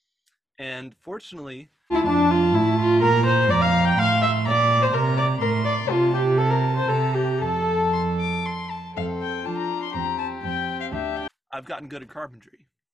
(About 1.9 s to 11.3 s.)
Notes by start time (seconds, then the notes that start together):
Already playing: D2 A5
1.94 E4
2.06 F2 D4 A5
2.31 F4
2.54 A2 E4
2.78 F4
3.01 A#2 A#4 A#5
3.26 C5
3.49 F2 D5 A#5
3.62 F5
3.85 G5
3.98 A2 F5 C6
4.22 E5
4.45 A#2 D5 A#5
4.81 C5
4.93 C3 A#4 A#5
5.17 D5
5.41 A2 A#4 C6
5.65 D5
5.89 C3 F4 A5
6.13 G4
6.38 A4 A5
6.50 A#4
6.76 C5
6.88 C3 A4 A#5
7.14 G4
7.40 F2 A4 A5
7.93 C6
8.20 D6
8.46 C6
8.71 A5
8.96 F2 C4 A4 F5
9.21 G5
9.45 F3 D4 F4 A5
9.57 A#5
9.83 C6
9.95 E2 C4 G4 A#5
10.18 A5
10.43 F2 C4 G5
10.81 F5
10.92 D2 D4 G4 E5
11.16 G5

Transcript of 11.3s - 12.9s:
I've gotten good at carpentry,